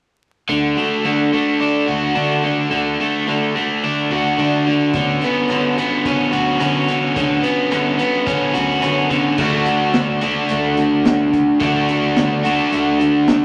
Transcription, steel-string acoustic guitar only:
0.48 0.76 D3 medium
0.48 0.76 A3 medium
0.48 0.77 D4 medium
0.48 0.75 F#4 medium
0.77 1.03 A3 soft
0.77 1.04 D4 soft
0.77 1.04 F#4 soft
1.04 1.32 D3 medium
1.04 1.32 A3 medium
1.04 1.32 D4 medium
1.04 1.31 F#4 medium
1.32 1.59 A3 soft
1.32 1.59 D4 soft
1.32 1.60 F#4 soft
1.59 1.87 D3 medium
1.59 1.87 A3 medium
1.59 1.86 D4 medium
1.59 1.84 F#4 medium
1.85 2.14 A3 soft
1.85 2.15 D4 soft
1.85 2.14 F#4 soft
2.15 2.43 D3 medium
2.15 2.43 A3 medium
2.15 2.43 D4 medium
2.15 2.42 F#4 medium
2.43 2.69 A3 soft
2.43 2.70 D4 soft
2.43 2.71 F#4 soft
2.70 2.99 D3 medium
2.70 2.99 A3 medium
2.70 2.99 D4 medium
2.70 2.97 F#4 medium
2.98 3.26 A3 soft
2.98 3.27 D4 soft
2.98 3.26 F#4 soft
3.27 3.55 D3 medium
3.27 3.55 A3 medium
3.27 3.54 D4 medium
3.27 3.53 F#4 medium
3.54 3.82 A3 soft
3.54 3.83 D4 soft
3.54 3.82 F#4 soft
3.83 4.11 D3 medium
3.83 4.11 A3 medium
3.83 4.11 D4 medium
3.83 4.10 F#4 medium
4.11 4.38 A3 soft
4.11 4.39 D4 soft
4.11 4.38 F#4 medium
4.39 4.66 D3 medium
4.39 4.66 A3 medium
4.39 4.67 D4 medium
4.39 4.66 F#4 medium
4.67 4.94 A3 soft
4.67 4.94 D4 soft
4.67 4.94 F#4 soft
4.94 5.21 D3 medium
4.94 5.22 B3 medium
4.94 5.21 C#4 medium
4.94 5.20 F#4 medium
5.22 5.47 B3 soft
5.22 5.47 C#4 soft
5.22 5.48 F#4 soft
5.48 5.76 D3 medium
5.48 5.77 B3 medium
5.48 5.77 C#4 medium
5.48 5.76 F#4 medium
5.77 6.04 B3 soft
5.77 6.05 C#4 soft
5.77 6.05 F#4 soft
6.05 6.33 D3 medium
6.05 6.32 B3 medium
6.05 6.31 C#4 medium
6.05 6.30 F#4 medium
6.31 6.60 B3 soft
6.31 6.60 C#4 soft
6.31 6.60 F#4 soft
6.60 6.88 D3 medium
6.60 6.89 B3 medium
6.60 6.88 C#4 medium
6.60 6.87 F#4 medium
6.88 7.15 B3 soft
6.88 7.16 C#4 soft
6.88 7.16 F#4 soft
7.16 7.44 D3 medium
7.16 7.44 B3 medium
7.16 7.44 C#4 medium
7.16 7.43 F#4 medium
7.45 7.72 B3 soft
7.45 7.72 C#4 soft
7.45 7.72 F#4 soft
7.72 8.00 D3 medium
7.72 8.00 B3 medium
7.72 8.00 C#4 medium
7.72 7.99 F#4 medium
8.00 8.27 B3 soft
8.00 8.28 C#4 soft
8.00 8.28 F#4 soft
8.28 8.56 D3 medium
8.28 8.56 B3 medium
8.28 8.56 C#4 medium
8.28 8.55 F#4 medium
8.56 8.83 B3 soft
8.56 8.83 C#4 medium
8.56 8.83 F#4 medium
8.83 9.11 D3 medium
8.83 9.11 B3 medium
8.83 9.10 C#4 medium
8.83 9.09 F#4 medium
9.10 9.37 B3 soft
9.10 9.38 C#4 soft
9.10 9.38 F#4 soft
9.37 9.66 D3 medium
9.37 9.66 A3 medium
9.37 9.65 D4 medium
9.37 9.64 F#4 medium
9.65 9.94 A3 soft
9.65 9.94 D4 soft
9.65 9.94 F#4 soft
9.94 10.22 D3 medium
9.94 10.22 A3 medium
9.94 10.23 D4 medium
9.94 10.21 F#4 medium
10.22 10.49 A3 soft
10.22 10.50 D4 soft
10.22 10.50 F#4 soft
10.49 10.77 D3 medium
10.49 10.78 A3 medium
10.49 10.77 D4 medium
10.49 10.76 F#4 medium
10.78 11.04 A3 soft
10.78 11.05 D4 medium
10.78 11.05 F#4 medium
11.05 11.33 D3 medium
11.05 11.32 A3 medium
11.05 11.31 D4 medium
11.05 11.29 F#4 medium
11.30 11.60 A3 soft
11.30 11.60 D4 soft
11.30 11.60 F#4 soft
11.60 11.89 D3 medium
11.60 11.89 A3 medium
11.60 11.89 D4 medium
11.60 11.88 F#4 medium
11.89 12.16 A3 soft
11.89 12.16 D4 soft
11.89 12.17 F#4 medium
12.16 12.44 D3 medium
12.16 12.45 A3 medium
12.16 12.44 D4 medium
12.16 12.43 F#4 medium
12.44 12.70 A3 soft
12.44 12.70 D4 medium
12.44 12.71 F#4 medium
12.71 12.99 D3 medium
12.71 13.00 A3 medium
12.71 12.98 D4 medium
12.71 12.98 F#4 medium
12.99 13.26 A3 soft
12.99 13.26 D4 medium
12.99 13.28 F#4 medium
13.27 13.45 D3 medium
13.27 13.45 A3 medium
13.27 13.45 D4 medium
13.27 13.45 F#4 medium

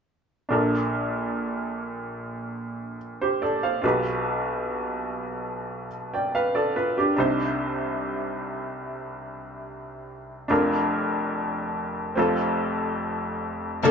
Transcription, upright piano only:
0.49 3.80 A#1 soft
0.49 3.80 A#2 soft
0.49 3.79 D4 soft
0.49 2.96 A4 soft
0.49 2.97 A#4 soft
3.21 3.42 G4 soft
3.21 3.41 C5 soft
3.42 3.62 A4 soft
3.42 3.62 D5 soft
3.63 4.03 C5 soft
3.63 4.03 F5 soft
3.82 7.13 B1 soft
3.82 7.13 B2 soft
3.82 5.87 F4 soft
3.82 5.88 G4 soft
3.82 5.89 B4 soft
6.14 6.33 D5 soft
6.14 6.33 G5 soft
6.35 6.54 B4 soft
6.35 6.54 F5 soft
6.55 6.75 A4 soft
6.55 6.75 D5 soft
6.76 6.96 F4 soft
6.76 6.96 B4 soft
6.98 7.15 D4 soft
6.98 7.37 G4 soft
7.16 10.47 C2 soft
7.16 10.47 C3 soft
7.16 10.46 D4 soft
7.16 10.47 D#4 soft
7.16 10.48 C5 medium
10.48 12.13 F1 soft
10.48 12.13 F2 soft
10.48 12.13 D4 soft
10.48 12.14 F4 soft
10.48 12.14 A#4 soft
12.15 13.80 F1 soft
12.15 13.80 F2 soft
12.15 13.80 C4 soft
12.15 13.80 F4 soft
12.15 13.81 A4 medium
13.83 13.90 A#2 soft
13.83 13.90 A#3 medium
13.83 13.90 D4 medium
13.83 13.90 A4 medium

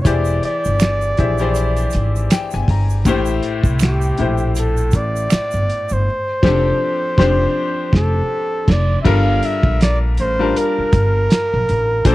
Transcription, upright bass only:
0.06 0.38 E1 medium
0.66 1.12 G1 medium
1.20 1.85 A#1 medium
1.95 2.27 G#1 medium
2.54 2.67 G1 medium
2.69 3.06 G1 medium
3.06 3.39 A1 loud
3.64 4.11 C2 medium
4.20 4.94 A#1 medium
4.94 5.26 A1 medium
5.33 muted upright bass stroke soft
5.54 5.67 G1 medium
5.91 6.06 G1 medium
6.44 6.70 F1 medium
7.19 7.45 F1 medium
7.94 8.20 F1 loud
8.69 8.95 F1 loud
9.06 9.39 G1 loud
9.64 10.19 A#1 medium
10.19 10.51 A1 medium
10.78 muted upright bass stroke soft
10.94 11.26 G1 medium
11.54 11.67 A#1 medium
11.70 12.02 A1 medium
12.06 12.14 A#1 loud

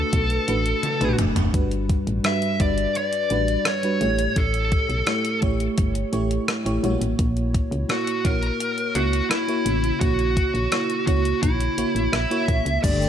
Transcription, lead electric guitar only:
0.00 1.15 A4 medium
2.26 2.58 E5 medium
2.62 2.96 D5 medium
2.97 3.67 D5 medium
3.68 4.39 C#5 medium
4.38 5.39 A4 medium
7.90 8.26 F#4 medium
8.25 8.98 A#4 loud
8.95 9.28 F#4 medium
9.30 10.00 E4 medium
10.00 11.06 F#4 medium
11.07 11.42 F#4 medium
11.43 12.44 E4 medium
12.13 12.79 E5 medium
12.84 13.08 D5 medium

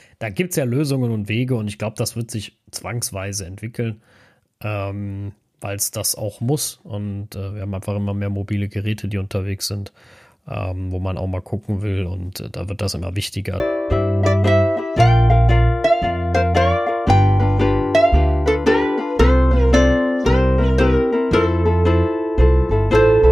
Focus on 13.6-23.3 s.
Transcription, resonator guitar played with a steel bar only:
13.60 14.25 D5 medium
14.26 14.31 D5 medium
14.47 14.99 E5 medium
15.00 15.48 G5 medium
15.84 16.32 F5 medium
16.34 16.40 C5 medium
16.57 17.10 D5 medium
17.10 17.58 G5 medium
17.95 18.49 F5 medium
18.47 18.53 A4 medium
18.67 19.16 B4 medium
19.19 19.73 C5 medium
19.74 20.26 D5 medium
20.26 20.69 C5 medium
20.69 20.78 A#4 medium
20.78 21.33 A#4 medium
21.33 22.88 A4 medium
22.95 23.31 C5 medium

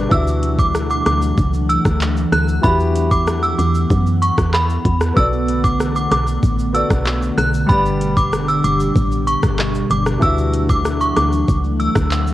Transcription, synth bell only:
0.12 0.26 E6 medium
0.59 0.73 D6 medium
0.91 1.05 D6 medium
1.06 1.20 D6 medium
1.69 1.83 E6 medium
2.32 2.47 F#6 medium
2.63 2.78 B5 loud
3.11 3.25 D6 medium
3.43 3.57 E6 medium
3.59 3.73 D6 medium
4.22 4.36 C#6 medium
4.53 4.98 B5 medium
5.17 5.31 E6 loud
5.64 5.78 D6 medium
5.96 6.10 D6 medium
6.11 6.26 D6 medium
6.74 6.89 E6 medium
7.38 7.52 F#6 medium
7.69 7.83 B5 loud
8.17 8.31 D6 medium
8.48 8.62 E6 medium
8.64 8.78 D6 medium
9.27 9.41 C#6 medium
9.91 10.05 D6 medium
10.22 10.36 E6 loud
10.70 10.84 D6 medium
11.01 11.15 C#6 medium
11.16 11.31 D6 medium
11.80 11.94 E6 medium

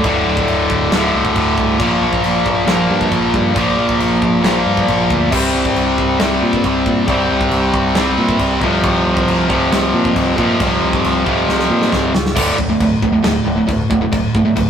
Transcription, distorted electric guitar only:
0.03 0.90 D2 medium
0.03 0.91 A2 medium
0.03 0.92 D3 loud
0.91 1.78 D2 medium
0.91 1.79 A2 medium
0.91 1.80 D3 medium
1.79 2.65 A#2 medium
1.79 2.67 F3 medium
1.79 2.68 A#3 loud
2.65 3.53 A#2 medium
2.65 3.54 F3 medium
2.65 3.55 A#3 loud
3.54 4.41 A#2 loud
3.54 4.42 F3 loud
3.54 4.43 A#3 loud
4.42 5.29 A#2 medium
4.42 5.31 F3 medium
4.46 5.32 A#3 loud
5.31 6.19 C3 loud
5.31 6.19 G3 medium
5.31 6.22 C4 loud
6.19 7.06 C3 medium
6.19 7.07 G3 medium
6.19 7.10 C4 medium
7.07 7.94 C3 loud
7.07 7.95 G3 medium
7.07 7.98 C4 loud
7.95 8.60 C3 medium
7.95 8.61 G3 medium
7.95 8.64 C4 medium
8.61 9.48 F2 medium
8.61 9.50 C3 loud
8.61 9.48 F3 loud
9.49 10.35 F2 medium
9.49 10.36 C3 medium
9.49 10.39 F3 medium
10.36 11.24 F2 medium
10.36 11.25 C3 medium
10.36 11.23 F3 loud
11.24 12.14 F2 medium
11.24 12.13 C3 medium
11.24 12.12 F3 medium
12.35 12.56 D2 medium
12.35 12.57 A2 loud
12.35 12.57 D3 medium
12.58 12.69 D2 medium
12.58 12.68 A2 loud
12.69 12.79 D2 medium
12.69 12.80 A2 medium
12.80 13.00 D2 medium
12.80 13.00 A2 medium
13.02 13.12 D2 medium
13.02 13.12 A2 medium
13.13 13.22 D2 medium
13.13 13.22 A2 medium
13.23 13.44 D2 medium
13.23 13.44 A2 medium
13.46 13.56 D2 medium
13.46 13.56 A2 medium
13.57 13.66 D2 medium
13.57 13.67 A2 medium
13.68 13.88 D2 medium
13.68 13.88 A2 loud
13.90 14.01 D2 medium
13.90 14.00 A2 medium
14.01 14.10 D2 medium
14.01 14.11 A2 medium
14.12 14.32 D2 medium
14.12 14.32 A2 medium
14.35 14.44 D2 medium
14.35 14.44 A2 medium
14.45 14.54 D2 medium
14.45 14.55 A2 medium
14.56 14.69 D2 medium
14.56 14.69 A2 loud

